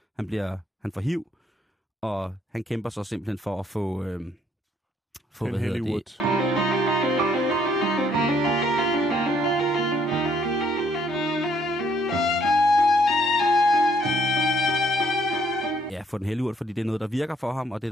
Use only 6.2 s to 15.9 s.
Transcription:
<<
  \new Staff \with { instrumentName = "Cello" } { \time 6/8 \key f \dorian \tempo 4. = 62 f'2. | g'4. f'4. | g'2~ g'16 r8. | r4. f'4. |
ees'4. g'8 f'8 ees'8 | }
  \new Staff \with { instrumentName = "Felt piano" } { \time 6/8 \key f \dorian << { bes''8 c'''4 d'''8 c'''4 | bes''8 aes''4 g''8 f''4 | g''4. r4. | r2. |
r2. | } \\ { c,8 g8 g'8 f'8 g'8 g8 | d,8 bes8 f'8 ees'8 f'8 bes8 | ees,8 bes8 f'8 ees'8 f'8 bes8 | f,8 ees'8 f'8 ees'8 f'8 ees'8 |
c,8 ees'8 g'8 f'8 g'8 ees'8 | } >> }
  \new Staff \with { instrumentName = "Violin" } { \time 6/8 \key f \dorian g16 c'16 ees'16 g'16 ees'16 c'16 g16 c'16 ees'16 g'16 ees'16 c'16 | bes16 d'16 f'16 bes'16 f'16 d'16 bes16 d'16 f'16 bes'16 f'16 d'16 | ees'16 f'16 g'16 bes'16 g'16 f'16 ees'8 f'8 g'8 | f''8 aes''4 bes''8 aes''4 |
g''2~ g''8 r8 | }
  \new Staff \with { instrumentName = "Viola" } { \time 6/8 \key f \dorian ees'2. | f'2.~ | f'2~ f'8 r8 | ees'8 ees'8 ees'8 ees'8 ees'8 ees'8 |
ees'8 ees'8 ees'8 ees'8 ees'8 ees'8 | }
>>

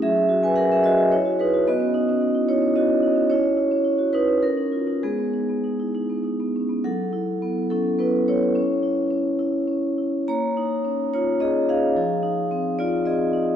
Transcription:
\new Staff \with { instrumentName = "Vibraphone" } { \time 3/4 \key gis \minor \tempo 4 = 108 << { <gis' e''>8. <b' gis''>16 <ais' fis''>16 <gis' e''>16 <fis' dis''>8 <e' cis''>8 <dis' b'>8 | <fis' dis''>4. <e' cis''>8 <fis' dis''>4 | <e' cis''>4. <dis' b'>8 <cis' ais'>4 | <b gis'>2~ <b gis'>8 r8 |
\key cis \phrygian <a' fis''>4. <cis' a'>8 <e' b'>8 <e' cis''>8~ | <e' cis''>2. | <cis'' ais''>4. <eis' cis''>8 <gis' dis''>8 <gis' eis''>8~ | <gis' eis''>4. <f' d''>8 <aes' ees''>4 | } \\ { fis16 cis'16 fis'16 cis'16 gis'16 ais'16 gis'16 fis'16 r16 fis'16 gis'16 fis'16 | b16 cis'16 dis'16 cis'16 dis'16 e'16 dis'16 cis'16 dis'16 cis'16 dis'16 cis'16 | cis'16 cis'16 e'16 cis'16 e'16 fis'16 e'16 cis'16 r16 dis'16 eis'16 dis'16 | gis16 b16 dis'16 b16 dis'16 e'16 dis'16 b16 dis'16 b16 cis'16 b16 |
fis8 e'8 b8 e'8 b8. r16 | cis'8 e'8 cis'8 e'8 cis'8 e'8 | ais8 dis'8 cis'8 dis'8 cis'8 dis'8 | f8 ees'8 c'8 ees'8 c'8 ees'8 | } >> }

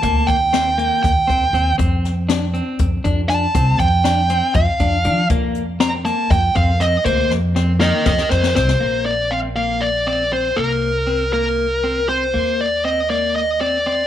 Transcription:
<<
  \new Staff \with { instrumentName = "Lead electric guitar" } { \time 7/8 \key ees \lydian \tempo 4 = 120 << { a''8 g''4. g''4. | r2. a''8~ | a''8 g''4. f''4. | r4 bes''8 a''8 g''8 f''8 ees''8 |
c''8 r4 ees''8 ees''8 c''4 | r2. r8 | r2. r8 | r2. r8 | } \\ { r2. r8 | r2. r8 | r2. r8 | r2. r8 |
r4. bes'4. c''8~ | c''8 d''8 f''8 f''8 d''8 d''8 c''8 | bes'4. bes'4. c''8~ | c''8 d''8 ees''8 d''8 ees''8 d''8 d''8 | } >> }
  \new Staff \with { instrumentName = "Clean electric guitar" } { \time 7/8 \key ees \lydian bes4 c'8 bes4 c'8 c'8 | c'4 d'8 c'4 d'8 d'8 | c'4 d'8 c'4 d'8 d'8 | bes4 c'8 bes4 c'8 c'8 |
bes4 c'8 bes4 c'8 c'8 | bes4 c'8 bes4 c'8 c'8 | bes4 c'8 bes4 c'8 c'8 | bes4 c'8 bes4 c'8 c'8 | }
  \new Staff \with { instrumentName = "Upright bass" } { \clef bass \time 7/8 \key ees \lydian d,8 ees,4. ees,16 r16 ees,8 ees,8 | f,2 f,8 f,4 | c,8 f,4. f,16 r16 f,8 f8 | f,2 f,8 f,4 |
d,8 f,4. f,16 r16 f,8 c,8 | bes,,2.~ bes,,8 | c,2.~ c,8 | ees,2.~ ees,8 | }
  \new DrumStaff \with { instrumentName = "Drums" } \drummode { \time 7/8 <hh bd>8 <hh bd>8 <hh sn>8 hh8 <hh bd sn>8 <hh bd>8 hh8 | <hh bd>8 <hh sn>8 <hh sn>8 hh8 <hh bd>8 <hh bd>8 <hh sn>8 | <hh bd>8 <hh bd>8 <hh sn>8 <hh sn>8 <hh bd>8 <hh bd>8 hh8 | <hh bd>8 hh8 <hh sn>8 <hh sn>8 <hh bd sn>8 <hh bd>8 <hh sn>8 |
<hh bd>8 sn8 sn8 sn8 <bd sn>16 sn16 sn16 sn16 sn16 sn16 | r4 r4 r4. | r4 r4 r4. | r4 r4 r4. | }
>>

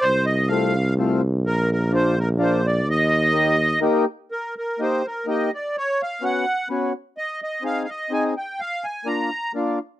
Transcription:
<<
  \new Staff \with { instrumentName = "Accordion" } { \time 3/4 \key ees \major \tempo 4 = 126 c''8 ees''8 f''4 r4 | bes'8 bes'8 c''8 bes'8 c''8 d''8 | ees''2 r4 | bes'8 bes'8 c''8 bes'8 ees''8 d''8 |
cis''8 f''8 fis''4 r4 | ees''8 ees''8 f''16. f''32 ees''8 aes''8 g''8 | f''8 aes''8 bes''4 r4 | }
  \new Staff \with { instrumentName = "Accordion" } { \time 3/4 \key ees \major r4 <a c' f'>8 r8 <a c' f'>8 r8 | r4 <bes d' f'>8 r8 <bes d' f'>8 r8 | r4 <bes ees' g'>8 r8 <bes ees' g'>8 r8 | r4 <bes ees' g'>8 r8 <bes ees' g'>8 r8 |
r4 <b cis' fis'>8 r8 <b cis' fis'>8 r8 | r4 <c' ees' aes'>8 r8 <c' ees' aes'>8 r8 | r4 <bes d' f'>8 r8 <bes d' f'>8 r8 | }
  \new Staff \with { instrumentName = "Tuba" } { \clef bass \time 3/4 \key ees \major c,2. | bes,,2. | ees,2. | r2. |
r2. | r2. | r2. | }
>>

